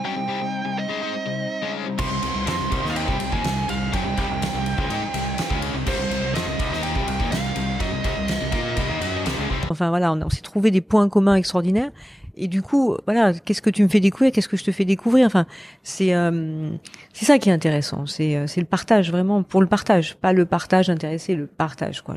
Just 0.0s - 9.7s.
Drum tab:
CC |----------------|x---------------|----------------|x---------------|
RD |----------------|--x-x-x-x-x-x-x-|x-x-x-x-x-x-x-x-|--x-x-x-x-x-x-x-|
SD |----------------|----o--o----o---|----o-------o---|----o--o----o---|
FT |----------------|----------------|----------------|----------------|
BD |----------------|o-----o--o-o----|o-o----o-----o--|o-----o--o-o----|

CC |----------------|
RD |x-x-x-x-x-x-x---|
SD |----o-------o---|
FT |---------------o|
BD |o-o---o-o-----o-|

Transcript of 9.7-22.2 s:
Enfin voilà, on, on s'est trouvé des points communs extraordinaires. Et du coup, voilà, qu'est-ce que tu me fais découvrir Qu'est-ce que je te fais découvrir? Enfin, c'est c'est ça qui est intéressant. C'est c'est le partage vraiment pour le partage, pas le partage intéressé, le partage quoi.